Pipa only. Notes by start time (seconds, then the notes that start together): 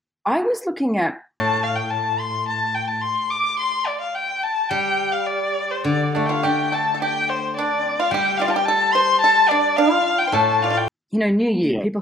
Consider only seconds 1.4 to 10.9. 6.15 D4
6.29 F4
6.43 G4
6.72 A4
6.94 A4
7.02 G4
7.59 D4
7.84 C4
8.00 F4
8.14 G4
8.40 F4 G4
8.48 F4
8.56 G4
8.68 A4
8.95 C5
9.24 A4
9.51 D4
9.78 F4
10.27 C5
10.33 A4
10.64 F4
10.70 F4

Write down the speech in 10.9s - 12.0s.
you know new year. Yeah. people